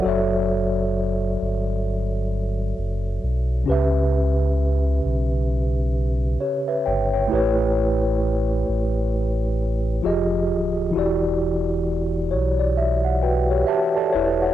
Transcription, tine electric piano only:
0.00 3.62 F#3 medium
0.00 3.63 F#4 medium
0.00 0.30 D5 medium
0.04 3.64 A4 medium
0.04 3.65 C#5 medium
0.04 3.66 E5 medium
3.64 7.26 C#3 medium
3.64 7.26 C#4 medium
3.64 6.36 G4 medium
3.69 6.37 B4 medium
3.69 6.38 E5 medium
6.40 6.67 G4 soft
6.40 6.67 C#5 medium
6.68 6.85 B4 medium
6.68 6.85 E5 medium
6.86 7.12 C#5 medium
6.86 7.12 G5 medium
7.13 7.34 C#5 medium
7.13 7.57 G5 medium
7.27 9.98 A3 medium
7.27 9.99 E4 medium
7.27 10.00 G4 medium
7.33 10.01 B4 medium
7.33 10.02 C#5 medium
10.02 10.94 F3 medium
10.02 10.95 F4 medium
10.02 10.95 G4 medium
10.02 10.96 G#4 medium
10.02 10.96 D#5 medium
10.91 14.53 E3 medium
10.91 14.14 E4 medium
10.91 13.18 F#4 medium
10.97 13.19 G4 medium
10.97 12.58 D5 medium
12.31 12.57 C#5 medium
12.60 12.76 D5 medium
12.78 13.03 E5 medium
13.05 13.21 F#5 medium
13.23 13.49 F#4 medium
13.23 13.49 B4 medium
13.23 13.65 G5 medium
13.50 13.68 G4 medium
13.50 13.93 C#5 medium
13.67 14.11 G4 medium
13.67 14.13 E5 medium
13.67 13.94 A5 medium
13.96 14.13 A4 medium
13.96 14.13 D5 medium
13.96 14.54 A5 medium
14.12 14.54 E4 medium
14.12 14.40 B4 medium
14.12 14.41 C#5 medium
14.12 14.40 E5 medium
14.42 14.54 C#5 medium
14.42 14.54 F#5 medium

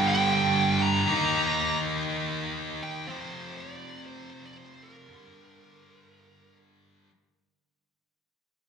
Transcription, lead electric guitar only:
0.08 0.85 G5 medium
0.82 1.79 A#5 loud
2.83 3.09 G5 loud
3.07 3.57 C5 loud
3.57 4.05 D5 loud
4.06 4.29 C5 loud
4.30 4.46 C5 loud
4.46 4.57 D5 medium
4.57 4.84 C5 medium
4.83 6.56 A#4 medium

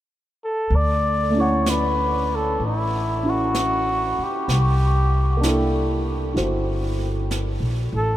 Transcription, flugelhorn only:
0.44 0.77 A4 medium
0.76 1.42 D5 medium
1.40 1.72 C#5 medium
1.70 2.37 B4 medium
2.35 2.63 A4 medium
2.65 3.31 E4 medium
3.30 4.25 F#4 medium
4.24 6.09 G4 medium
7.96 8.16 A4 medium

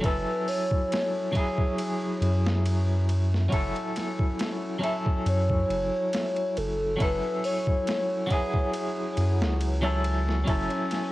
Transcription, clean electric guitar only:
0.01 1.28 F#3 medium
0.01 1.29 C#4 medium
0.01 1.30 E4 medium
0.06 1.31 A4 medium
1.33 3.46 F#3 medium
1.33 3.47 C#4 medium
1.33 3.48 E4 medium
1.37 3.49 G#4 loud
3.49 4.76 F#3 medium
3.49 4.77 C#4 medium
3.49 4.77 E4 medium
3.54 4.78 A4 loud
4.79 6.93 F#3 medium
4.79 6.94 C#4 medium
4.79 6.95 E4 medium
4.84 6.96 A4 loud
6.97 8.24 F#3 medium
6.97 8.25 C#4 medium
6.97 8.25 E4 medium
7.02 8.27 A4 medium
8.27 9.78 F#3 medium
8.27 9.79 C#4 medium
8.27 9.79 E4 medium
8.32 9.80 G#4 loud
9.82 10.42 F#3 medium
9.82 10.42 C#4 medium
9.82 10.42 E4 medium
9.82 10.43 A4 loud
10.44 11.12 F#3 medium
10.44 11.12 C#4 medium
10.44 11.12 E4 medium
10.50 11.12 A4 medium

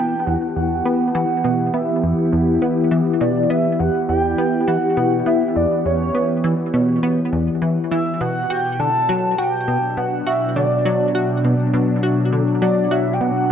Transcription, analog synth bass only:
0.00 0.14 B3 medium
0.27 0.37 E2 medium
0.56 0.82 E2 medium
0.85 1.11 B3 medium
1.15 1.25 E3 loud
1.44 1.70 B2 loud
1.74 1.91 B3 medium
2.03 2.13 E2 medium
2.33 2.58 E2 medium
2.62 2.87 B3 medium
2.91 3.01 E3 loud
3.21 3.46 B2 loud
3.50 3.67 B3 medium
3.80 3.90 E2 medium
4.09 4.35 E2 medium
4.38 4.64 B3 medium
4.68 4.78 E3 loud
4.97 5.23 B2 loud
5.26 5.43 B3 medium
5.56 5.66 E2 medium
5.85 6.11 E2 medium
6.15 6.40 B3 medium
6.44 6.54 E3 loud
6.74 6.99 B2 loud
7.03 7.20 B3 medium
7.32 7.49 E2 medium
7.62 7.79 E3 medium
7.91 8.17 E3 loud
8.21 8.46 B2 medium
8.50 8.76 F#4 medium
8.79 8.90 D3 medium
9.09 9.35 F#3 loud
9.38 9.55 F#4 medium
9.68 9.78 B2 medium
9.97 10.23 B2 medium
10.27 10.52 F#4 medium
10.56 10.66 D3 medium
10.85 11.11 F#3 loud
11.15 11.32 F#4 medium
11.44 11.54 B2 medium
11.74 11.99 B2 medium
12.03 12.29 F#4 medium
12.32 12.43 D3 medium
12.62 12.87 F#3 loud
12.91 13.08 F#4 medium
13.21 13.31 B2 medium

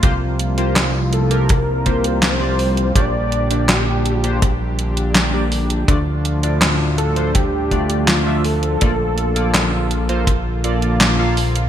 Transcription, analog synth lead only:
1.13 1.52 A4 medium
1.50 2.22 A#4 loud
2.23 2.92 C5 loud
2.96 3.65 D5 loud
3.69 4.20 G4 medium
4.20 4.38 F4 medium
6.98 7.36 A4 loud
7.35 8.09 G4 loud
8.08 8.46 F4 loud
8.45 9.91 A4 loud

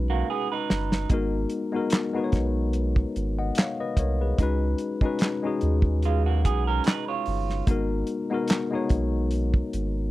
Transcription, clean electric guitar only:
0.10 0.27 A#3 medium
0.10 0.27 F#4 medium
0.30 0.50 B3 medium
0.30 0.50 G#4 medium
0.52 1.08 D#4 medium
0.52 1.08 B4 medium
6.05 6.25 G#3 medium
6.05 6.25 F4 medium
6.26 6.44 A#3 medium
6.26 6.44 F#4 medium
6.45 6.65 B3 medium
6.45 6.65 G#4 medium
6.67 6.85 C#4 medium
6.67 6.85 A#4 medium
6.86 7.07 D#4 medium
6.86 7.06 B4 medium
7.08 7.65 F4 medium
7.08 7.65 C#5 medium

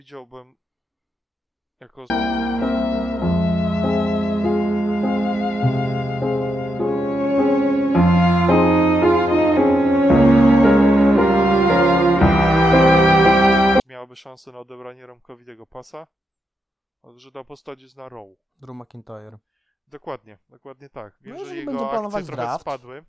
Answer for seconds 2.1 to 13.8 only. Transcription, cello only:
2.10 3.19 G3 medium
3.23 6.77 G#3 medium
6.83 7.98 C#4 medium
7.97 8.53 F4 loud
8.52 9.06 D#4 loud
9.04 9.32 F4 loud
9.30 9.58 D#4 loud
9.57 11.16 C#4 loud
11.17 12.23 F4 loud
12.21 13.80 G4 loud

